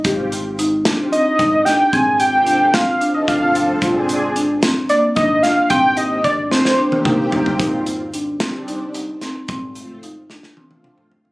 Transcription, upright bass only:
X:1
M:7/8
L:1/8
Q:1/4=111
K:Eb
V:1 name="Upright bass" clef=bass
A,,,4 z A,,, z | A,,,4 z A,,,2 | A,,,4 z A,,, z | A,,,4 z A,,,2 |
A,,,4 z3 | A,,,4 z3 |]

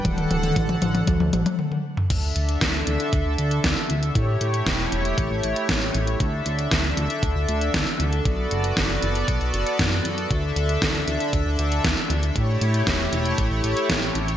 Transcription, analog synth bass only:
X:1
M:4/4
L:1/16
Q:1/4=117
K:Dmix
V:1 name="Analog synth bass" clef=bass
D,,,2 D,,,2 A,,,2 A,,,2 D,, D,, A,,, z4 z | D,,2 D,,2 D,,2 D,, z D,, D,, D,,2 D,, z D,,2 | A,,2 A,,2 E,,,2 E,,,2 A,,, A,,, A,,, z A,,,2 A,,,2 | D,,2 D,,2 D,,2 D,, z D,, D,, D,,2 D,, z D,,2 |
B,,,2 F,,,2 F,,,2 F,,,2 B,,, B,,, F,,, z F,,2 F,,2 | D,,2 D,,2 D,,2 D,, z D,, D,, D,,2 D,, z D,,2 | A,,2 A,,2 E,,,2 E,,,2 A,,, A,,, A,,, z A,,,2 A,,,2 |]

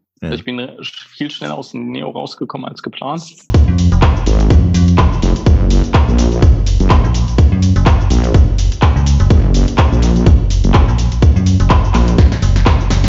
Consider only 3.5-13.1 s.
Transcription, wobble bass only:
X:1
M:4/4
L:1/16
Q:"Swing 16ths" 1/4=125
K:Gblyd
V:1 name="Wobble bass" clef=bass
z6 A,,,2 z6 F,,, z | G,,,3 z2 B,,,3 z3 G,,,2 z3 | z6 B,,,2 z8 | G,,,3 z2 B,,,3 z3 G,,,2 z3 |
z6 B,,,2 z8 |]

